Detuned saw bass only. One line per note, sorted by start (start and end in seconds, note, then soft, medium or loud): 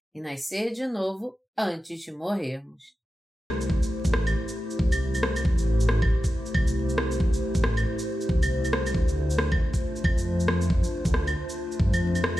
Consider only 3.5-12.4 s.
3.50 3.81 C2 loud
4.05 4.35 A1 loud
4.79 4.92 D2 medium
4.93 5.44 C2 medium
5.45 6.10 A1 medium
6.55 7.32 C2 medium
7.55 7.85 A1 medium
8.29 8.42 D2 medium
8.43 8.94 C2 medium
8.95 9.60 D2 loud
10.04 10.82 F2 loud
11.05 11.35 D2 medium
11.80 11.92 G2 medium
11.93 12.39 F2 medium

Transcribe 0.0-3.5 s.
e nascer de novo antes de morrermos.